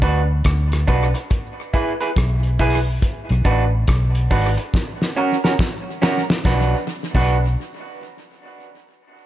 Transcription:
0.02 D2 D4 F#4 B4, kick, closed hi-hat
0.44 D2, kick, cross-stick, closed hi-hat
0.72 cross-stick, closed hi-hat
0.87 B1 D4 F#4 B4, kick, closed hi-hat
1.14 muted clean electric guitar stroke, closed hi-hat
1.31 kick, closed hi-hat
1.74 E4 G#4 B4, kick, closed hi-hat
2.01 E4 G#4 B4, closed hi-hat
2.16 B1, kick, cross-stick, closed hi-hat
2.43 closed hi-hat
2.59 E4 G#4 B4, kick, open hi-hat
3.02 kick, closed hi-hat
3.29 B1, closed hi-hat
3.45 A1 D4 F#4 B4, kick, closed hi-hat
3.88 B1, kick, cross-stick, closed hi-hat
4.15 closed hi-hat
4.31 G#1 D4 F#4 B4, kick, open hi-hat
4.57 muted clean electric guitar stroke, closed hi-hat
4.74 kick, snare
5.02 snare
5.16 C#4 F#4 A#4
5.44 C#4 F#4 A#4, snare
5.59 kick, snare
6.02 C#4 F#4 A#4, snare
6.30 snare
6.45 B1 D4 F#4 B4, kick, snare
7.15 B1 D4 F#4 B4, kick, crash

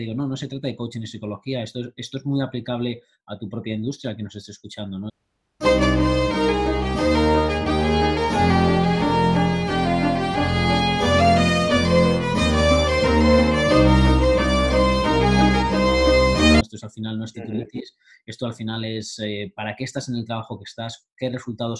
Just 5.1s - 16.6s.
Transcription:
5.61 C2 D#4 G4 C5 C6
5.65 D#4
5.81 D5 D6
5.98 D#4 C5 C6
6.31 C2 D#4 A#4 A#5
6.48 G#4 G#5
6.66 D#4
6.82 G4 G5
6.96 D#2 D#4 G4 C5 C6
7.00 D#4
7.15 A#4 A#5
7.34 D#4
7.49 G#4 G#5
7.66 D#2 D#4 G4 G5
7.83 G#4 G#5
8.01 D#4
8.16 A#4 A#5
8.29 G#3 D4 F4
8.33 F1 F2 D4 G#4 G#5
8.50 G4 G5
8.67 D4
8.84 G#4 G#5
9.00 F1 F2 D4 A#4 A#5
9.34 D4 G#4 G#5
9.68 F1 F2 D4 G4 G5
9.84 F4 F5
10.02 D4
10.18 G4 G5
10.35 F1 F2 D4 G#4 G#5
10.69 D4
10.99 F1 F2 B3 G4 D5 D6
11.20 F5 F6
11.36 B3 D#5 D#6
11.70 F1 F2 B3 D5 D6
11.87 C5 C6
12.04 B3
12.20 B4 B5
12.35 D#2 C4 G4 D#5 D#6
12.54 D5 D6
12.71 C4
12.88 C5 C6
13.04 D#2 C4 A#4 A#5
13.20 C5 C6
13.37 C4
13.54 D5 D6
13.68 C2 D#4 G4 C5 C6
13.72 C5
13.87 A#4 A#5
14.05 D#4
14.21 C5 C6
14.37 C2 D#4 D5 D6
14.71 D#4 C5 C6
15.04 C2 D#4 A#4 A#5
15.21 G#4 G#5
15.38 D#4
15.54 A#4 A#5
15.70 C2 D#4 C5 C6
16.06 D#4
16.35 D#2 D#4 G4 D#5 D#6
16.55 F5 F6

